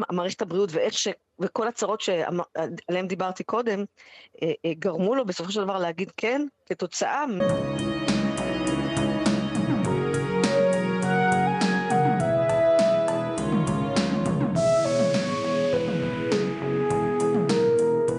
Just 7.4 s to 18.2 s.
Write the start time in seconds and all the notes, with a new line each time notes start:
Already playing: C#5 D#5
7.49 C#2 C#3 E3 C#4 D#4 E4 C#5, kick, closed hi-hat
7.79 kick, closed hi-hat
8.08 C#2, snare, closed hi-hat
8.37 B1, closed hi-hat
8.67 C#2, closed hi-hat
8.97 C#2, kick, closed hi-hat
9.26 C#2, snare, closed hi-hat
9.55 E1, kick, closed hi-hat, mid tom
9.70 mid tom
9.85 F#1 F#3 F#4 G#4 A#4, kick, closed hi-hat
10.14 kick, closed hi-hat
10.44 F#1 C#5, snare, closed hi-hat
10.73 E1, closed hi-hat
11.02 F#1 F#5, closed hi-hat
11.32 F#1, kick, closed hi-hat
11.47 G#5
11.61 F#1, snare, closed hi-hat
11.90 F#1 F#5, closed hi-hat, mid tom
12.05 mid tom
12.20 E1 E3 E4 G#4 B4 E5, kick, closed hi-hat
12.49 kick, closed hi-hat, cowbell
12.79 E1, snare, closed hi-hat
13.08 E1, closed hi-hat, cowbell
13.38 C#2 C#3 D#3 C#4 F4 C#5, closed hi-hat
13.52 mid tom
13.67 C#2, kick, closed hi-hat
13.96 C#2, snare, closed hi-hat
14.11 mid tom
14.26 C#2, kick, closed hi-hat, mid tom
14.40 mid tom
14.55 E1 B3 E4 G#4 E5, kick, downlifter
14.85 E1 C#5
14.99 mid tom
15.14 E1, snare
15.43 E1
15.73 E1 B4, kick
15.88 mid tom
16.03 E1, kick
16.32 F#1 G#4, snare
16.61 F#1 G#4
16.90 E1, kick, closed hi-hat
17.20 E1, closed hi-hat
17.35 mid tom
17.49 E1 A#4, snare, closed hi-hat
17.79 E1, closed hi-hat
18.08 E1 B4, kick, closed hi-hat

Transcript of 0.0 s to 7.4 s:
מערכת הבריאות ואיך ש... וכל הצרות שעליהן דיברתי קודם, אה, אה, גרמו לו בסופו של דבר להגיד כן, כתוצאה